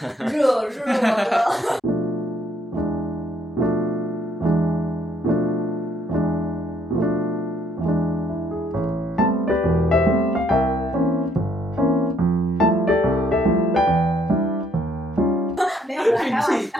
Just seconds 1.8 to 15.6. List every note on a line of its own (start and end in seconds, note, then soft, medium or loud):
1.84 2.73 B2 soft
1.84 2.73 F3 soft
1.84 2.74 A3 soft
1.88 2.75 D4 soft
2.72 3.59 E2 soft
2.72 3.60 E3 soft
2.72 3.61 G#3 soft
2.77 3.60 D4 soft
3.57 4.41 B2 medium
3.57 4.42 F3 soft
3.57 4.43 A3 soft
3.62 4.44 D4 medium
4.40 5.25 E2 soft
4.40 5.26 E3 soft
4.40 5.27 G#3 soft
4.45 5.27 D4 soft
5.24 6.09 B2 medium
5.24 6.10 F3 soft
5.24 6.11 A3 soft
5.29 6.12 D4 medium
6.09 6.96 E2 soft
6.09 6.97 E3 soft
6.09 6.97 G#3 soft
6.14 6.98 D4 soft
6.90 7.80 B2 soft
6.90 7.82 F3 soft
6.98 7.84 A3 soft
7.02 7.86 D4 medium
7.78 8.72 E2 soft
7.78 8.74 E3 soft
7.85 8.76 G#3 soft
7.85 8.77 D4 soft
8.30 8.65 E4 soft
8.51 8.83 G#4 soft
8.74 9.13 A1 medium
9.18 9.50 G3 soft
9.18 9.50 A3 soft
9.18 9.50 B3 soft
9.18 9.50 C4 soft
9.18 9.25 A5 medium
9.48 9.92 G4 medium
9.48 10.32 B4 medium
9.48 9.93 D5 medium
9.64 10.02 E1 medium
9.64 10.02 E2 medium
9.91 10.47 G4 soft
9.91 10.47 C5 medium
9.91 10.32 E5 medium
10.06 10.36 G3 soft
10.06 10.37 A3 soft
10.06 10.37 B3 soft
10.06 10.37 C4 medium
10.35 10.49 F5 medium
10.49 10.87 C2 medium
10.49 11.31 A#4 medium
10.49 11.31 E5 medium
10.49 11.30 G5 medium
10.93 11.22 E3 soft
10.93 11.22 A#3 soft
10.93 11.22 C4 soft
10.93 11.22 C#4 medium
11.36 11.72 G1 medium
11.77 12.06 E3 soft
11.77 12.06 A#3 medium
11.77 12.06 C4 soft
11.77 12.06 C#4 medium
12.19 12.55 F2 medium
12.60 12.89 F3 medium
12.60 12.89 G3 soft
12.60 12.89 A3 soft
12.60 12.89 E4 medium
12.60 12.66 A5 medium
12.87 13.30 G4 medium
12.87 13.30 A4 medium
12.87 13.27 D5 medium
13.04 13.39 C2 medium
13.31 13.83 G4 medium
13.31 13.84 A4 medium
13.31 13.74 E5 medium
13.45 13.74 F3 soft
13.45 13.74 G3 soft
13.45 13.74 A3 soft
13.45 13.74 E4 medium
13.74 14.70 B4 medium
13.74 14.71 D5 medium
13.74 15.45 G5 medium
13.87 14.24 E2 medium
14.30 14.59 G3 soft
14.30 14.59 D4 soft
14.30 14.59 E4 medium
14.74 15.12 D#2 medium
15.17 15.48 G3 soft
15.17 15.48 C#4 soft
15.17 15.48 D#4 soft
15.17 15.48 F4 soft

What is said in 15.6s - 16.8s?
没有开玩笑，